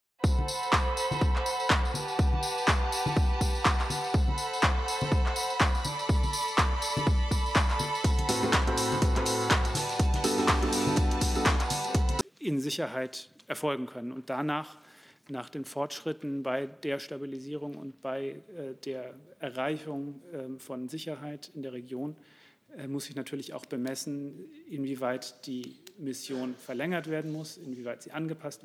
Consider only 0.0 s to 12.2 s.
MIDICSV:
0, 0, Header, 1, 4, 480
1, 0, Start_track
1, 0, Tempo, 487805
1, 235, Time_signature, 4, 2, 24, 8
1, 12015, End_track
2, 0, Start_track
2, 0, Title_t, "Violin section"
2, 0, Program_c, 0, 48
2, 234, Note_on_c, 0, 83, 80
2, 235, Note_on_c, 0, 69, 77
2, 235, Note_on_c, 0, 72, 71
2, 235, Note_on_c, 0, 78, 69
2, 1898, Note_off_c, 0, 69, 0
2, 1898, Note_off_c, 0, 72, 0
2, 1898, Note_off_c, 0, 83, 0
2, 1914, Note_on_c, 0, 67, 75
2, 1914, Note_on_c, 0, 71, 69
2, 1914, Note_on_c, 0, 81, 84
2, 4053, Note_off_c, 0, 67, 0
2, 4053, Note_off_c, 0, 71, 0
2, 4053, Note_off_c, 0, 81, 0
2, 4074, Note_on_c, 0, 69, 79
2, 4075, Note_on_c, 0, 72, 71
2, 4075, Note_on_c, 0, 83, 83
2, 5715, Note_off_c, 0, 78, 0
2, 5738, Note_off_c, 0, 69, 0
2, 5738, Note_off_c, 0, 72, 0
2, 5755, Note_on_c, 0, 69, 77
2, 5755, Note_on_c, 0, 74, 68
2, 7893, Note_off_c, 0, 74, 0
2, 7915, Note_on_c, 0, 60, 68
2, 7915, Note_on_c, 0, 78, 69
2, 9555, Note_off_c, 0, 83, 0
2, 9557, Note_off_c, 0, 69, 0
2, 9578, Note_off_c, 0, 60, 0
2, 9595, Note_on_c, 0, 55, 80
2, 9595, Note_on_c, 0, 71, 71
2, 9595, Note_on_c, 0, 81, 86
2, 11733, Note_off_c, 0, 71, 0
2, 11733, Note_off_c, 0, 81, 0
2, 11734, Note_off_c, 0, 55, 0
2, 11755, Note_on_c, 0, 60, 72
2, 11755, Note_on_c, 0, 69, 74
2, 11755, Note_on_c, 0, 83, 89
2, 12015, Note_off_c, 0, 60, 0
2, 12015, Note_off_c, 0, 69, 0
2, 12015, Note_off_c, 0, 78, 0
2, 12015, Note_off_c, 0, 83, 0
2, 12015, End_track
3, 0, Start_track
3, 0, Title_t, "Grand piano"
3, 0, Program_c, 1, 0
3, 8154, Note_on_c, 1, 66, 73
3, 8155, Note_on_c, 1, 45, 76
3, 8155, Note_on_c, 1, 60, 72
3, 8155, Note_on_c, 1, 69, 70
3, 8155, Note_on_c, 1, 71, 86
3, 8274, Note_off_c, 1, 45, 0
3, 8274, Note_off_c, 1, 60, 0
3, 8274, Note_off_c, 1, 66, 0
3, 8274, Note_off_c, 1, 69, 0
3, 8274, Note_off_c, 1, 71, 0
3, 8294, Note_on_c, 1, 60, 76
3, 8295, Note_on_c, 1, 45, 84
3, 8295, Note_on_c, 1, 66, 77
3, 8295, Note_on_c, 1, 69, 76
3, 8295, Note_on_c, 1, 71, 90
3, 8442, Note_off_c, 1, 45, 0
3, 8442, Note_off_c, 1, 60, 0
3, 8442, Note_off_c, 1, 66, 0
3, 8442, Note_off_c, 1, 69, 0
3, 8442, Note_off_c, 1, 71, 0
3, 8535, Note_on_c, 1, 45, 86
3, 8535, Note_on_c, 1, 60, 82
3, 8535, Note_on_c, 1, 66, 81
3, 8535, Note_on_c, 1, 69, 82
3, 8535, Note_on_c, 1, 72, 96
3, 8789, Note_off_c, 1, 45, 0
3, 8789, Note_off_c, 1, 60, 0
3, 8789, Note_off_c, 1, 66, 0
3, 8789, Note_off_c, 1, 69, 0
3, 8789, Note_off_c, 1, 72, 0
3, 8874, Note_on_c, 1, 45, 81
3, 8874, Note_on_c, 1, 60, 76
3, 8874, Note_on_c, 1, 66, 74
3, 8874, Note_on_c, 1, 69, 72
3, 8874, Note_on_c, 1, 71, 85
3, 8981, Note_off_c, 1, 45, 0
3, 8981, Note_off_c, 1, 60, 0
3, 8981, Note_off_c, 1, 66, 0
3, 8981, Note_off_c, 1, 69, 0
3, 8981, Note_off_c, 1, 71, 0
3, 9015, Note_on_c, 1, 45, 76
3, 9015, Note_on_c, 1, 60, 71
3, 9015, Note_on_c, 1, 66, 67
3, 9015, Note_on_c, 1, 69, 69
3, 9015, Note_on_c, 1, 71, 83
3, 9583, Note_off_c, 1, 45, 0
3, 9583, Note_off_c, 1, 60, 0
3, 9583, Note_off_c, 1, 66, 0
3, 9583, Note_off_c, 1, 69, 0
3, 9583, Note_off_c, 1, 71, 0
3, 10074, Note_on_c, 1, 43, 88
3, 10074, Note_on_c, 1, 59, 81
3, 10074, Note_on_c, 1, 66, 78
3, 10074, Note_on_c, 1, 67, 78
3, 10074, Note_on_c, 1, 69, 99
3, 10181, Note_off_c, 1, 43, 0
3, 10181, Note_off_c, 1, 59, 0
3, 10181, Note_off_c, 1, 66, 0
3, 10181, Note_off_c, 1, 67, 0
3, 10181, Note_off_c, 1, 69, 0
3, 10215, Note_on_c, 1, 43, 76
3, 10215, Note_on_c, 1, 59, 74
3, 10215, Note_on_c, 1, 66, 74
3, 10215, Note_on_c, 1, 67, 68
3, 10215, Note_on_c, 1, 69, 85
3, 10421, Note_off_c, 1, 43, 0
3, 10421, Note_off_c, 1, 59, 0
3, 10421, Note_off_c, 1, 66, 0
3, 10421, Note_off_c, 1, 69, 0
3, 10422, Note_off_c, 1, 67, 0
3, 10454, Note_on_c, 1, 43, 97
3, 10454, Note_on_c, 1, 59, 89
3, 10454, Note_on_c, 1, 66, 89
3, 10454, Note_on_c, 1, 67, 87
3, 10454, Note_on_c, 1, 69, 104
3, 11141, Note_off_c, 1, 43, 0
3, 11141, Note_off_c, 1, 59, 0
3, 11141, Note_off_c, 1, 66, 0
3, 11141, Note_off_c, 1, 67, 0
3, 11141, Note_off_c, 1, 69, 0
3, 11175, Note_on_c, 1, 43, 73
3, 11175, Note_on_c, 1, 59, 68
3, 11175, Note_on_c, 1, 66, 71
3, 11175, Note_on_c, 1, 67, 67
3, 11175, Note_on_c, 1, 69, 83
3, 11322, Note_off_c, 1, 43, 0
3, 11322, Note_off_c, 1, 59, 0
3, 11322, Note_off_c, 1, 66, 0
3, 11322, Note_off_c, 1, 67, 0
3, 11322, Note_off_c, 1, 69, 0
3, 12015, End_track
4, 0, Start_track
4, 0, Title_t, "Drums"
4, 234, Note_on_c, 9, 36, 112
4, 236, Note_on_c, 9, 54, 50
4, 333, Note_off_c, 9, 36, 0
4, 335, Note_off_c, 9, 54, 0
4, 380, Note_on_c, 9, 63, 56
4, 475, Note_on_c, 9, 54, 90
4, 478, Note_off_c, 9, 63, 0
4, 574, Note_off_c, 9, 54, 0
4, 620, Note_on_c, 9, 54, 40
4, 714, Note_on_c, 9, 36, 112
4, 716, Note_on_c, 9, 39, 117
4, 718, Note_off_c, 9, 54, 0
4, 723, Note_on_c, 9, 54, 48
4, 813, Note_off_c, 9, 36, 0
4, 814, Note_off_c, 9, 39, 0
4, 822, Note_off_c, 9, 54, 0
4, 954, Note_on_c, 9, 54, 85
4, 1053, Note_off_c, 9, 54, 0
4, 1094, Note_on_c, 9, 63, 80
4, 1099, Note_on_c, 9, 54, 35
4, 1193, Note_off_c, 9, 54, 0
4, 1193, Note_off_c, 9, 63, 0
4, 1193, Note_on_c, 9, 54, 47
4, 1194, Note_on_c, 9, 36, 103
4, 1292, Note_off_c, 9, 54, 0
4, 1293, Note_off_c, 9, 36, 0
4, 1336, Note_on_c, 9, 39, 38
4, 1434, Note_off_c, 9, 39, 0
4, 1436, Note_on_c, 9, 54, 92
4, 1534, Note_off_c, 9, 54, 0
4, 1572, Note_on_c, 9, 54, 36
4, 1671, Note_off_c, 9, 54, 0
4, 1675, Note_on_c, 9, 36, 120
4, 1675, Note_on_c, 9, 39, 117
4, 1680, Note_on_c, 9, 54, 47
4, 1773, Note_off_c, 9, 36, 0
4, 1774, Note_off_c, 9, 39, 0
4, 1778, Note_off_c, 9, 54, 0
4, 1823, Note_on_c, 9, 54, 35
4, 1911, Note_on_c, 9, 63, 64
4, 1919, Note_off_c, 9, 54, 0
4, 1919, Note_on_c, 9, 54, 85
4, 2009, Note_off_c, 9, 63, 0
4, 2017, Note_off_c, 9, 54, 0
4, 2048, Note_on_c, 9, 54, 33
4, 2146, Note_off_c, 9, 54, 0
4, 2155, Note_on_c, 9, 36, 118
4, 2155, Note_on_c, 9, 54, 51
4, 2253, Note_off_c, 9, 36, 0
4, 2254, Note_off_c, 9, 54, 0
4, 2293, Note_on_c, 9, 63, 62
4, 2387, Note_on_c, 9, 54, 89
4, 2392, Note_off_c, 9, 63, 0
4, 2486, Note_off_c, 9, 54, 0
4, 2538, Note_on_c, 9, 54, 36
4, 2635, Note_on_c, 9, 36, 114
4, 2635, Note_on_c, 9, 39, 121
4, 2636, Note_off_c, 9, 54, 0
4, 2636, Note_on_c, 9, 54, 55
4, 2733, Note_off_c, 9, 36, 0
4, 2734, Note_off_c, 9, 39, 0
4, 2734, Note_off_c, 9, 54, 0
4, 2877, Note_on_c, 9, 54, 89
4, 2975, Note_off_c, 9, 54, 0
4, 3011, Note_on_c, 9, 63, 90
4, 3017, Note_on_c, 9, 54, 37
4, 3110, Note_off_c, 9, 63, 0
4, 3115, Note_off_c, 9, 54, 0
4, 3115, Note_on_c, 9, 36, 116
4, 3116, Note_on_c, 9, 54, 54
4, 3213, Note_off_c, 9, 36, 0
4, 3214, Note_off_c, 9, 54, 0
4, 3355, Note_on_c, 9, 36, 62
4, 3355, Note_on_c, 9, 54, 98
4, 3453, Note_off_c, 9, 36, 0
4, 3454, Note_off_c, 9, 54, 0
4, 3493, Note_on_c, 9, 54, 38
4, 3591, Note_off_c, 9, 54, 0
4, 3595, Note_on_c, 9, 36, 127
4, 3595, Note_on_c, 9, 54, 54
4, 3596, Note_on_c, 9, 39, 120
4, 3693, Note_off_c, 9, 36, 0
4, 3693, Note_off_c, 9, 54, 0
4, 3694, Note_off_c, 9, 39, 0
4, 3736, Note_on_c, 9, 39, 37
4, 3736, Note_on_c, 9, 54, 31
4, 3835, Note_off_c, 9, 39, 0
4, 3835, Note_off_c, 9, 54, 0
4, 3836, Note_on_c, 9, 63, 59
4, 3840, Note_on_c, 9, 54, 91
4, 3935, Note_off_c, 9, 63, 0
4, 3939, Note_off_c, 9, 54, 0
4, 3976, Note_on_c, 9, 54, 40
4, 4073, Note_off_c, 9, 54, 0
4, 4073, Note_on_c, 9, 54, 53
4, 4075, Note_on_c, 9, 36, 117
4, 4172, Note_off_c, 9, 54, 0
4, 4173, Note_off_c, 9, 36, 0
4, 4211, Note_on_c, 9, 63, 64
4, 4307, Note_on_c, 9, 54, 90
4, 4309, Note_off_c, 9, 63, 0
4, 4405, Note_off_c, 9, 54, 0
4, 4461, Note_on_c, 9, 54, 41
4, 4550, Note_off_c, 9, 54, 0
4, 4550, Note_on_c, 9, 54, 51
4, 4555, Note_on_c, 9, 36, 119
4, 4556, Note_on_c, 9, 39, 120
4, 4648, Note_off_c, 9, 54, 0
4, 4653, Note_off_c, 9, 36, 0
4, 4654, Note_off_c, 9, 39, 0
4, 4803, Note_on_c, 9, 54, 90
4, 4901, Note_off_c, 9, 54, 0
4, 4928, Note_on_c, 9, 54, 40
4, 4936, Note_on_c, 9, 63, 86
4, 5026, Note_off_c, 9, 54, 0
4, 5035, Note_off_c, 9, 63, 0
4, 5035, Note_on_c, 9, 36, 114
4, 5038, Note_on_c, 9, 54, 48
4, 5133, Note_off_c, 9, 36, 0
4, 5136, Note_off_c, 9, 54, 0
4, 5176, Note_on_c, 9, 39, 36
4, 5274, Note_off_c, 9, 39, 0
4, 5274, Note_on_c, 9, 54, 91
4, 5372, Note_off_c, 9, 54, 0
4, 5413, Note_on_c, 9, 54, 41
4, 5511, Note_off_c, 9, 54, 0
4, 5514, Note_on_c, 9, 54, 48
4, 5515, Note_on_c, 9, 36, 124
4, 5516, Note_on_c, 9, 39, 117
4, 5612, Note_off_c, 9, 54, 0
4, 5613, Note_off_c, 9, 36, 0
4, 5614, Note_off_c, 9, 39, 0
4, 5656, Note_on_c, 9, 54, 38
4, 5751, Note_off_c, 9, 54, 0
4, 5751, Note_on_c, 9, 54, 99
4, 5756, Note_on_c, 9, 63, 62
4, 5850, Note_off_c, 9, 54, 0
4, 5854, Note_off_c, 9, 63, 0
4, 5895, Note_on_c, 9, 54, 39
4, 5994, Note_off_c, 9, 54, 0
4, 5995, Note_on_c, 9, 36, 115
4, 5997, Note_on_c, 9, 54, 56
4, 6093, Note_off_c, 9, 36, 0
4, 6095, Note_off_c, 9, 54, 0
4, 6134, Note_on_c, 9, 54, 40
4, 6135, Note_on_c, 9, 63, 57
4, 6232, Note_off_c, 9, 54, 0
4, 6232, Note_on_c, 9, 54, 98
4, 6233, Note_off_c, 9, 63, 0
4, 6330, Note_off_c, 9, 54, 0
4, 6376, Note_on_c, 9, 54, 41
4, 6475, Note_off_c, 9, 54, 0
4, 6475, Note_on_c, 9, 36, 118
4, 6476, Note_on_c, 9, 39, 112
4, 6481, Note_on_c, 9, 54, 55
4, 6573, Note_off_c, 9, 36, 0
4, 6574, Note_off_c, 9, 39, 0
4, 6579, Note_off_c, 9, 54, 0
4, 6711, Note_on_c, 9, 54, 84
4, 6809, Note_off_c, 9, 54, 0
4, 6856, Note_on_c, 9, 63, 80
4, 6858, Note_on_c, 9, 54, 43
4, 6954, Note_off_c, 9, 54, 0
4, 6954, Note_off_c, 9, 63, 0
4, 6954, Note_on_c, 9, 54, 49
4, 6955, Note_on_c, 9, 36, 116
4, 7052, Note_off_c, 9, 54, 0
4, 7053, Note_off_c, 9, 36, 0
4, 7195, Note_on_c, 9, 36, 60
4, 7198, Note_on_c, 9, 54, 83
4, 7293, Note_off_c, 9, 36, 0
4, 7296, Note_off_c, 9, 54, 0
4, 7341, Note_on_c, 9, 54, 38
4, 7431, Note_off_c, 9, 54, 0
4, 7431, Note_on_c, 9, 54, 57
4, 7435, Note_on_c, 9, 36, 127
4, 7436, Note_on_c, 9, 39, 113
4, 7529, Note_off_c, 9, 54, 0
4, 7533, Note_off_c, 9, 36, 0
4, 7535, Note_off_c, 9, 39, 0
4, 7572, Note_on_c, 9, 54, 35
4, 7577, Note_on_c, 9, 39, 33
4, 7669, Note_off_c, 9, 54, 0
4, 7669, Note_on_c, 9, 54, 89
4, 7675, Note_off_c, 9, 39, 0
4, 7675, Note_on_c, 9, 63, 63
4, 7767, Note_off_c, 9, 54, 0
4, 7773, Note_off_c, 9, 63, 0
4, 7823, Note_on_c, 9, 54, 39
4, 7915, Note_off_c, 9, 54, 0
4, 7915, Note_on_c, 9, 36, 109
4, 7915, Note_on_c, 9, 42, 76
4, 7915, Note_on_c, 9, 54, 49
4, 7916, Note_off_c, 9, 42, 0
4, 7916, Note_on_c, 9, 42, 83
4, 8013, Note_off_c, 9, 36, 0
4, 8013, Note_off_c, 9, 54, 0
4, 8015, Note_off_c, 9, 42, 0
4, 8053, Note_on_c, 9, 63, 58
4, 8055, Note_on_c, 9, 42, 51
4, 8057, Note_off_c, 9, 42, 0
4, 8057, Note_on_c, 9, 42, 40
4, 8151, Note_off_c, 9, 63, 0
4, 8154, Note_off_c, 9, 42, 0
4, 8154, Note_on_c, 9, 42, 69
4, 8155, Note_on_c, 9, 46, 104
4, 8158, Note_on_c, 9, 54, 91
4, 8253, Note_off_c, 9, 42, 0
4, 8253, Note_off_c, 9, 46, 0
4, 8256, Note_off_c, 9, 54, 0
4, 8294, Note_on_c, 9, 54, 40
4, 8391, Note_on_c, 9, 42, 85
4, 8392, Note_off_c, 9, 54, 0
4, 8394, Note_on_c, 9, 54, 48
4, 8395, Note_off_c, 9, 42, 0
4, 8395, Note_on_c, 9, 36, 118
4, 8395, Note_on_c, 9, 38, 118
4, 8395, Note_on_c, 9, 42, 74
4, 8396, Note_on_c, 9, 39, 109
4, 8492, Note_off_c, 9, 54, 0
4, 8493, Note_off_c, 9, 36, 0
4, 8493, Note_off_c, 9, 38, 0
4, 8493, Note_off_c, 9, 42, 0
4, 8494, Note_off_c, 9, 39, 0
4, 8532, Note_on_c, 9, 42, 38
4, 8536, Note_off_c, 9, 42, 0
4, 8536, Note_on_c, 9, 42, 47
4, 8633, Note_on_c, 9, 54, 94
4, 8634, Note_off_c, 9, 42, 0
4, 8635, Note_on_c, 9, 42, 72
4, 8635, Note_on_c, 9, 46, 107
4, 8731, Note_off_c, 9, 54, 0
4, 8733, Note_off_c, 9, 46, 0
4, 8734, Note_off_c, 9, 42, 0
4, 8775, Note_on_c, 9, 54, 40
4, 8782, Note_on_c, 9, 63, 75
4, 8874, Note_off_c, 9, 54, 0
4, 8875, Note_on_c, 9, 36, 108
4, 8875, Note_on_c, 9, 42, 90
4, 8875, Note_on_c, 9, 54, 54
4, 8880, Note_off_c, 9, 63, 0
4, 8973, Note_off_c, 9, 36, 0
4, 8973, Note_off_c, 9, 42, 0
4, 8974, Note_off_c, 9, 54, 0
4, 9015, Note_on_c, 9, 42, 50
4, 9016, Note_on_c, 9, 39, 34
4, 9108, Note_off_c, 9, 42, 0
4, 9108, Note_on_c, 9, 42, 64
4, 9114, Note_on_c, 9, 54, 97
4, 9115, Note_off_c, 9, 39, 0
4, 9115, Note_on_c, 9, 46, 103
4, 9206, Note_off_c, 9, 42, 0
4, 9213, Note_off_c, 9, 46, 0
4, 9213, Note_off_c, 9, 54, 0
4, 9256, Note_on_c, 9, 54, 37
4, 9349, Note_on_c, 9, 38, 122
4, 9354, Note_off_c, 9, 54, 0
4, 9355, Note_on_c, 9, 36, 120
4, 9355, Note_on_c, 9, 42, 75
4, 9356, Note_on_c, 9, 39, 108
4, 9356, Note_on_c, 9, 54, 54
4, 9358, Note_off_c, 9, 42, 0
4, 9358, Note_on_c, 9, 42, 80
4, 9448, Note_off_c, 9, 38, 0
4, 9453, Note_off_c, 9, 36, 0
4, 9454, Note_off_c, 9, 54, 0
4, 9455, Note_off_c, 9, 39, 0
4, 9456, Note_off_c, 9, 42, 0
4, 9495, Note_on_c, 9, 42, 50
4, 9495, Note_on_c, 9, 54, 36
4, 9591, Note_on_c, 9, 63, 65
4, 9593, Note_off_c, 9, 54, 0
4, 9594, Note_off_c, 9, 42, 0
4, 9595, Note_on_c, 9, 46, 103
4, 9596, Note_on_c, 9, 42, 65
4, 9598, Note_on_c, 9, 54, 87
4, 9600, Note_on_c, 9, 38, 52
4, 9689, Note_off_c, 9, 63, 0
4, 9694, Note_off_c, 9, 42, 0
4, 9694, Note_off_c, 9, 46, 0
4, 9696, Note_off_c, 9, 54, 0
4, 9698, Note_off_c, 9, 38, 0
4, 9732, Note_on_c, 9, 38, 51
4, 9735, Note_on_c, 9, 42, 33
4, 9742, Note_on_c, 9, 54, 36
4, 9831, Note_off_c, 9, 38, 0
4, 9834, Note_off_c, 9, 42, 0
4, 9834, Note_on_c, 9, 42, 84
4, 9835, Note_off_c, 9, 42, 0
4, 9835, Note_on_c, 9, 36, 110
4, 9835, Note_on_c, 9, 42, 75
4, 9837, Note_off_c, 9, 54, 0
4, 9837, Note_on_c, 9, 54, 45
4, 9933, Note_off_c, 9, 36, 0
4, 9933, Note_off_c, 9, 42, 0
4, 9936, Note_off_c, 9, 54, 0
4, 9974, Note_on_c, 9, 63, 57
4, 9975, Note_on_c, 9, 38, 50
4, 9975, Note_on_c, 9, 42, 51
4, 10072, Note_off_c, 9, 63, 0
4, 10073, Note_off_c, 9, 38, 0
4, 10074, Note_off_c, 9, 42, 0
4, 10075, Note_on_c, 9, 46, 94
4, 10076, Note_on_c, 9, 42, 71
4, 10079, Note_on_c, 9, 54, 89
4, 10173, Note_off_c, 9, 46, 0
4, 10175, Note_off_c, 9, 42, 0
4, 10177, Note_off_c, 9, 54, 0
4, 10213, Note_on_c, 9, 38, 45
4, 10214, Note_on_c, 9, 54, 38
4, 10310, Note_off_c, 9, 54, 0
4, 10310, Note_on_c, 9, 54, 48
4, 10311, Note_off_c, 9, 38, 0
4, 10315, Note_on_c, 9, 36, 115
4, 10315, Note_on_c, 9, 42, 78
4, 10316, Note_on_c, 9, 39, 113
4, 10318, Note_on_c, 9, 46, 84
4, 10320, Note_on_c, 9, 38, 119
4, 10409, Note_off_c, 9, 54, 0
4, 10413, Note_off_c, 9, 36, 0
4, 10413, Note_off_c, 9, 42, 0
4, 10415, Note_off_c, 9, 39, 0
4, 10417, Note_off_c, 9, 46, 0
4, 10418, Note_off_c, 9, 38, 0
4, 10455, Note_on_c, 9, 42, 47
4, 10553, Note_off_c, 9, 42, 0
4, 10553, Note_on_c, 9, 42, 70
4, 10554, Note_on_c, 9, 54, 91
4, 10555, Note_on_c, 9, 46, 100
4, 10651, Note_off_c, 9, 42, 0
4, 10652, Note_off_c, 9, 54, 0
4, 10653, Note_off_c, 9, 46, 0
4, 10694, Note_on_c, 9, 54, 38
4, 10694, Note_on_c, 9, 63, 82
4, 10786, Note_on_c, 9, 42, 88
4, 10793, Note_off_c, 9, 54, 0
4, 10793, Note_off_c, 9, 63, 0
4, 10795, Note_off_c, 9, 42, 0
4, 10795, Note_on_c, 9, 36, 108
4, 10795, Note_on_c, 9, 42, 78
4, 10796, Note_on_c, 9, 54, 53
4, 10893, Note_off_c, 9, 36, 0
4, 10893, Note_off_c, 9, 42, 0
4, 10894, Note_off_c, 9, 54, 0
4, 10935, Note_on_c, 9, 42, 50
4, 10936, Note_off_c, 9, 42, 0
4, 10936, Note_on_c, 9, 42, 44
4, 11031, Note_off_c, 9, 42, 0
4, 11031, Note_on_c, 9, 42, 65
4, 11032, Note_on_c, 9, 54, 83
4, 11035, Note_on_c, 9, 36, 54
4, 11035, Note_on_c, 9, 46, 99
4, 11130, Note_off_c, 9, 42, 0
4, 11131, Note_off_c, 9, 54, 0
4, 11133, Note_off_c, 9, 36, 0
4, 11133, Note_off_c, 9, 46, 0
4, 11171, Note_on_c, 9, 54, 39
4, 11269, Note_off_c, 9, 54, 0
4, 11271, Note_on_c, 9, 54, 45
4, 11275, Note_on_c, 9, 36, 118
4, 11275, Note_on_c, 9, 42, 76
4, 11276, Note_off_c, 9, 42, 0
4, 11276, Note_on_c, 9, 39, 109
4, 11276, Note_on_c, 9, 42, 92
4, 11285, Note_on_c, 9, 38, 114
4, 11369, Note_off_c, 9, 54, 0
4, 11373, Note_off_c, 9, 36, 0
4, 11374, Note_off_c, 9, 39, 0
4, 11374, Note_off_c, 9, 42, 0
4, 11384, Note_off_c, 9, 38, 0
4, 11415, Note_on_c, 9, 42, 51
4, 11416, Note_on_c, 9, 39, 33
4, 11416, Note_on_c, 9, 54, 32
4, 11513, Note_off_c, 9, 42, 0
4, 11514, Note_off_c, 9, 54, 0
4, 11515, Note_off_c, 9, 39, 0
4, 11515, Note_on_c, 9, 46, 98
4, 11517, Note_on_c, 9, 42, 74
4, 11517, Note_on_c, 9, 54, 87
4, 11519, Note_on_c, 9, 63, 61
4, 11613, Note_off_c, 9, 46, 0
4, 11616, Note_off_c, 9, 42, 0
4, 11616, Note_off_c, 9, 54, 0
4, 11618, Note_off_c, 9, 63, 0
4, 11655, Note_on_c, 9, 42, 36
4, 11657, Note_on_c, 9, 54, 35
4, 11752, Note_off_c, 9, 54, 0
4, 11752, Note_on_c, 9, 54, 48
4, 11753, Note_off_c, 9, 42, 0
4, 11754, Note_on_c, 9, 42, 81
4, 11755, Note_off_c, 9, 42, 0
4, 11755, Note_on_c, 9, 36, 109
4, 11755, Note_on_c, 9, 42, 90
4, 11851, Note_off_c, 9, 54, 0
4, 11853, Note_off_c, 9, 36, 0
4, 11854, Note_off_c, 9, 42, 0
4, 11895, Note_on_c, 9, 42, 56
4, 11897, Note_off_c, 9, 42, 0
4, 11897, Note_on_c, 9, 42, 42
4, 11900, Note_on_c, 9, 63, 55
4, 11995, Note_off_c, 9, 42, 0
4, 11998, Note_off_c, 9, 63, 0
4, 12015, End_track
0, 0, End_of_file